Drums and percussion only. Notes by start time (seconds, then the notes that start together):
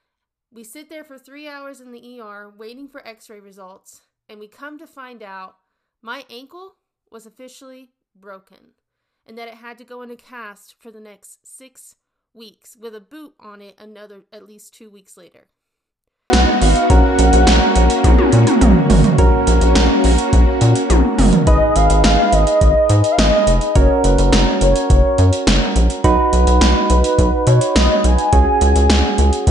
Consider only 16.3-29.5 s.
16.33 snare, closed hi-hat
16.62 open hi-hat
16.76 closed hi-hat
16.90 kick, closed hi-hat
17.19 closed hi-hat
17.33 closed hi-hat
17.47 snare, closed hi-hat
17.75 closed hi-hat
17.90 closed hi-hat
18.04 kick, closed hi-hat, high tom
18.18 high tom
18.32 closed hi-hat
18.47 closed hi-hat, mid tom
18.61 closed hi-hat, mid tom
18.90 floor tom, open hi-hat
19.04 closed hi-hat, floor tom
19.18 kick, closed hi-hat
19.47 closed hi-hat
19.61 closed hi-hat
19.75 snare, closed hi-hat
20.04 open hi-hat
20.18 closed hi-hat
20.33 kick, closed hi-hat
20.61 closed hi-hat
20.75 closed hi-hat
20.90 closed hi-hat, high tom
21.18 mid tom, open hi-hat
21.33 closed hi-hat, floor tom
21.47 kick, closed hi-hat
21.76 closed hi-hat
21.90 closed hi-hat
22.04 snare, closed hi-hat
22.33 closed hi-hat
22.47 closed hi-hat
22.61 kick, closed hi-hat
22.89 closed hi-hat
23.04 closed hi-hat
23.19 snare, closed hi-hat
23.47 closed hi-hat
23.61 closed hi-hat
23.76 kick, closed hi-hat
24.04 closed hi-hat
24.18 closed hi-hat
24.33 snare, closed hi-hat
24.61 closed hi-hat
24.76 closed hi-hat
24.90 kick, closed hi-hat
25.18 closed hi-hat
25.33 closed hi-hat
25.47 snare, closed hi-hat
25.76 closed hi-hat
25.90 closed hi-hat
26.04 kick, closed hi-hat
26.33 closed hi-hat
26.47 closed hi-hat
26.61 snare, closed hi-hat
26.90 closed hi-hat
27.04 closed hi-hat
27.19 kick, closed hi-hat
27.47 closed hi-hat
27.61 closed hi-hat
27.76 snare, closed hi-hat
28.04 closed hi-hat
28.18 closed hi-hat
28.33 kick, closed hi-hat
28.61 closed hi-hat
28.76 closed hi-hat
28.90 snare, closed hi-hat
29.18 closed hi-hat
29.33 closed hi-hat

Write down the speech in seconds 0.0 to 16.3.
We sit there for three hours in the ER waiting for x ray results, and we come to find out my ankle was officially broken and that it had to go in a cast for the next six weeks with a boot on it another at least two weeks later.